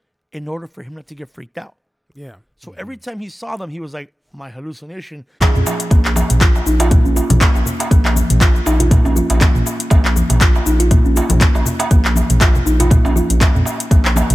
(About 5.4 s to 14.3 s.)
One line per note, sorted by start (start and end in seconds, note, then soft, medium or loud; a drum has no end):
5.41 5.54 G#4 medium
5.41 kick loud
5.41 clap medium
5.41 closed hi-hat soft
5.41 darbuka ka loud
5.41 high conga loud
5.41 darbuka tek medium
5.41 shaker medium
5.55 5.62 F2 medium
5.55 mid tom medium
5.55 shaker soft
5.66 5.79 F3 medium
5.66 darbuka tek medium
5.66 shaker medium
5.80 closed hi-hat medium
5.80 shaker soft
5.91 6.22 A#1 loud
5.91 5.99 A#3 loud
5.91 kick loud
5.91 closed hi-hat soft
5.91 darbuka tek medium
5.91 shaker medium
6.05 clap medium
6.05 shaker soft
6.16 darbuka tek medium
6.16 high conga medium
6.16 shaker medium
6.30 6.60 A#1 medium
6.30 closed hi-hat medium
6.30 mid tom medium
6.30 shaker soft
6.41 6.49 F4 medium
6.41 kick loud
6.41 clap loud
6.41 closed hi-hat soft
6.41 shaker soft
6.55 darbuka tek medium
6.55 shaker soft
6.66 6.97 A#1 medium
6.66 6.74 D#4 medium
6.66 shaker medium
6.80 6.90 F4 medium
6.80 closed hi-hat medium
6.80 darbuka tek medium
6.80 shaker soft
6.91 6.99 A#3 loud
6.91 kick loud
6.91 closed hi-hat soft
6.91 mid tom medium
6.91 high conga medium
6.91 shaker medium
7.05 7.20 A#1 medium
7.05 7.11 C#4 medium
7.05 shaker soft
7.16 7.29 F4 medium
7.16 darbuka tek medium
7.16 shaker medium
7.30 7.45 A#1 loud
7.30 closed hi-hat medium
7.30 mid tom medium
7.30 high conga loud
7.30 low conga medium
7.30 shaker soft
7.41 7.54 A#3 medium
7.41 kick loud
7.41 clap medium
7.41 closed hi-hat soft
7.41 darbuka tek medium
7.41 shaker medium
7.55 7.62 A#1 medium
7.55 darbuka ka medium
7.55 shaker soft
7.66 low conga medium
7.66 shaker medium
7.80 closed hi-hat medium
7.80 darbuka ka loud
7.80 darbuka tek medium
7.80 shaker soft
7.91 8.22 A#1 loud
7.91 7.99 A#3 loud
7.91 kick loud
7.91 closed hi-hat soft
7.91 shaker soft
8.05 clap medium
8.05 darbuka tek medium
8.05 shaker soft
8.16 high conga medium
8.16 shaker medium
8.30 8.60 A#1 loud
8.30 closed hi-hat medium
8.30 mid tom medium
8.30 high conga medium
8.30 shaker soft
8.41 8.49 F4 medium
8.41 kick loud
8.41 clap loud
8.41 closed hi-hat soft
8.41 darbuka tek medium
8.41 shaker soft
8.55 shaker soft
8.66 8.97 A#1 medium
8.66 8.74 D#4 medium
8.66 darbuka tek medium
8.66 shaker medium
8.80 8.90 F4 medium
8.80 closed hi-hat medium
8.80 low conga medium
8.80 shaker soft
8.91 8.99 A#3 loud
8.91 kick loud
8.91 closed hi-hat soft
8.91 mid tom medium
8.91 darbuka ka medium
8.91 shaker soft
9.05 9.20 A#1 medium
9.05 9.11 C#4 medium
9.05 darbuka tek medium
9.05 shaker soft
9.16 9.29 F4 medium
9.16 high conga medium
9.16 shaker medium
9.30 9.45 A#1 loud
9.30 closed hi-hat medium
9.30 darbuka tek medium
9.30 shaker soft
9.41 9.54 A#3 medium
9.41 kick loud
9.41 clap loud
9.41 closed hi-hat soft
9.41 darbuka ka medium
9.41 high conga medium
9.41 shaker soft
9.55 9.62 A#1 medium
9.55 mid tom medium
9.55 shaker soft
9.66 darbuka tek medium
9.66 shaker medium
9.80 closed hi-hat medium
9.80 shaker soft
9.90 10.22 A#1 loud
9.90 9.99 A#3 medium
9.90 kick loud
9.90 closed hi-hat soft
9.90 darbuka tek medium
9.90 shaker soft
10.05 clap medium
10.05 shaker soft
10.16 high conga medium
10.16 shaker medium
10.29 10.60 A#1 loud
10.29 closed hi-hat medium
10.29 mid tom medium
10.29 darbuka tek medium
10.29 shaker soft
10.41 10.49 F4 medium
10.41 kick loud
10.41 clap loud
10.41 closed hi-hat soft
10.41 shaker soft
10.55 darbuka tek medium
10.55 shaker soft
10.66 10.97 A#1 medium
10.66 10.74 D#4 medium
10.66 shaker medium
10.80 10.90 F4 medium
10.80 closed hi-hat medium
10.80 shaker soft
10.91 10.99 A#3 loud
10.91 kick loud
10.91 closed hi-hat soft
10.91 mid tom medium
10.91 darbuka tek medium
10.91 high conga medium
10.91 shaker soft
11.05 11.20 A#1 medium
11.05 11.11 C#4 medium
11.05 shaker soft
11.16 11.29 F4 medium
11.16 darbuka tek medium
11.16 shaker medium
11.29 11.45 A#1 loud
11.29 closed hi-hat medium
11.29 mid tom medium
11.29 high conga medium
11.29 low conga loud
11.29 shaker soft
11.41 11.54 A#3 medium
11.41 kick loud
11.41 clap loud
11.41 closed hi-hat soft
11.41 shaker soft
11.55 11.62 A#1 medium
11.55 darbuka ka medium
11.55 darbuka tek medium
11.55 shaker soft
11.65 low conga medium
11.65 shaker medium
11.79 closed hi-hat medium
11.79 darbuka ka loud
11.79 darbuka tek medium
11.79 shaker soft
11.91 12.22 A#1 loud
11.91 11.98 A#3 loud
11.91 kick loud
11.91 closed hi-hat soft
11.91 shaker soft
12.05 clap medium
12.05 shaker soft
12.15 high conga medium
12.15 darbuka tek medium
12.15 shaker medium
12.30 12.59 A#1 medium
12.30 closed hi-hat medium
12.30 mid tom medium
12.30 high conga soft
12.30 shaker soft
12.41 12.49 F4 medium
12.41 kick loud
12.41 clap loud
12.41 closed hi-hat soft
12.41 darbuka tek medium
12.41 shaker soft
12.55 low conga medium
12.55 shaker soft
12.66 12.97 A#1 medium
12.66 12.73 D#4 medium
12.66 shaker medium
12.80 12.90 F4 loud
12.80 closed hi-hat medium
12.80 darbuka ka medium
12.80 darbuka tek medium
12.80 low conga medium
12.80 shaker soft
12.90 12.98 A#3 loud
12.90 kick loud
12.90 closed hi-hat soft
12.90 mid tom medium
12.90 darbuka ka medium
12.90 shaker soft
13.05 13.20 A#1 medium
13.05 13.11 C#4 medium
13.05 darbuka tek medium
13.05 shaker soft
13.16 13.28 F4 medium
13.16 high conga medium
13.16 shaker medium
13.30 13.45 A#1 loud
13.30 closed hi-hat medium
13.30 shaker soft
13.40 13.54 A#3 medium
13.40 kick loud
13.40 clap loud
13.40 closed hi-hat soft
13.40 darbuka ka loud
13.40 darbuka tek medium
13.40 high conga medium
13.40 shaker soft
13.55 13.62 F2 loud
13.55 mid tom medium
13.55 shaker soft
13.65 darbuka tek medium
13.65 shaker medium
13.80 closed hi-hat medium
13.80 shaker soft
13.91 14.22 A#1 loud
13.91 13.99 A#3 loud
13.91 kick loud
13.91 closed hi-hat soft
13.91 darbuka tek medium
13.91 shaker soft
14.05 clap medium
14.05 shaker soft
14.16 14.24 A#3 medium
14.16 high conga medium
14.16 darbuka tek medium
14.16 shaker medium
14.30 14.34 A#1 loud
14.30 closed hi-hat medium
14.30 mid tom medium
14.30 shaker soft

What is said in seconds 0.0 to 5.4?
in order for him not to get freaked out. yeah. So every time he saw them, he was like, My hallucination,